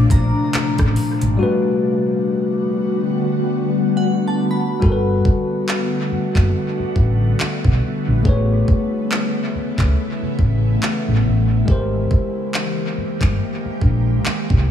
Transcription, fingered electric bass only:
0.10 A#1
0.54 muted fingered electric bass stroke
0.79 A1
1.22 G#1
4.83 G1
6.12 muted fingered electric bass stroke
6.35 F#1
6.79 muted fingered electric bass stroke
6.96 A1
7.40 muted fingered electric bass stroke
7.65 B1
8.08 A#1
8.26 A1
9.55 muted fingered electric bass stroke
9.78 C#2
10.22 muted fingered electric bass stroke
10.39 A1
11.08 A1
11.26 A1
11.68 G#1
12.98 muted fingered electric bass stroke
13.21 G1
13.65 muted fingered electric bass stroke
13.82 A#1
14.26 muted fingered electric bass stroke
14.51 C2

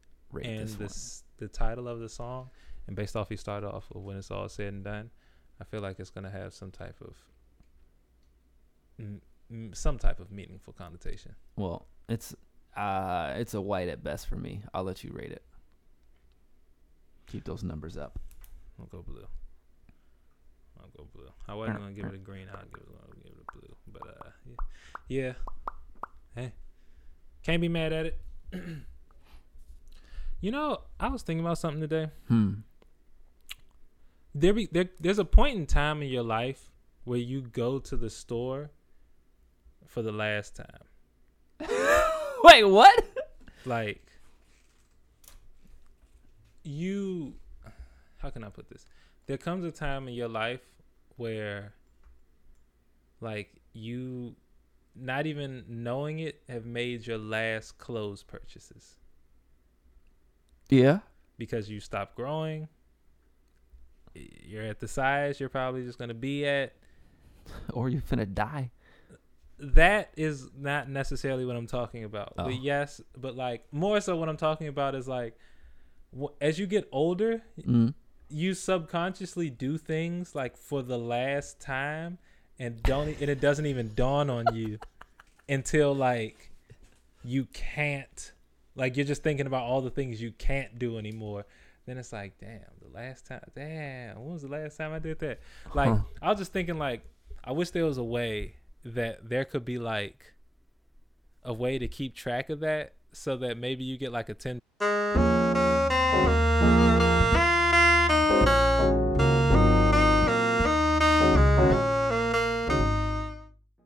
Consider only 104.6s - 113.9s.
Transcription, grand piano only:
105.14 F3 A#3 D#4 G#4
106.12 D#3 G#3 C#4 F#4
106.61 F3 A#3 D#4 G#4
108.29 G#3 C#4 F#4 C5
108.79 D#3 G#3 C#4 F#4
109.50 F#3 C4 F4 A#4
111.20 D#3 G#3 C#4 F#4
111.57 D#3 G#3 C#4 F#4
112.67 D#3 G#3 C#4 F#4
113.78 F3 A#3 D#4 G#4

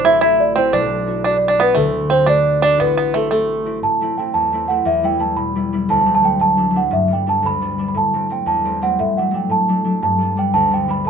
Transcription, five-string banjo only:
0.05 E4
0.21 E4
0.56 C4
0.73 D4
1.24 D4
1.48 D4
1.60 B3
1.75 A3
2.10 C4
2.26 D4
2.62 D4
2.80 B3
2.97 B3
3.14 A3
3.31 A3

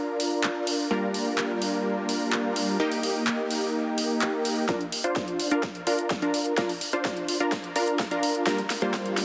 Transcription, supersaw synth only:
Already playing: D4 F4 A#4
0.91 G3 A#3 D4 F4 A#4
2.80 A#3 D#4 G4
4.69 D4 F4 A#4
5.04 D4 F4 C5
5.51 D4 F4 A#4
5.87 D4 F4 A#4
6.22 D4 F4 A#4
6.58 D4 F4 A#4
6.93 D4 F4 C5
7.40 D4 F4 A#4
7.76 D4 F4 A#4
8.11 D4 F4 A#4
8.47 G3 A#3 D4 F4 A#4
8.82 G3 A#3 D4 F4 C5

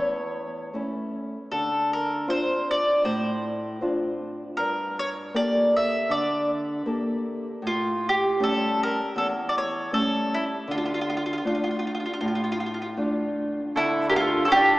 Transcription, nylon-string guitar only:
Already playing: E2
0.73 A3 C#4 E4
1.51 D3
2.28 C4 D4 F4
3.04 A2
3.81 C4 D4 F4
4.59 G2
5.34 A#3 G4 A4
6.09 D3
6.86 A#3 G4 A4
7.62 A2
8.40 G3 A3 C#4
9.16 E2
9.92 G3 A3 C#4
10.68 D3
11.45 A3 D4 F4
12.21 A2
12.97 A3 D4 F4
13.76 D3
14.52 D3 E4 F4

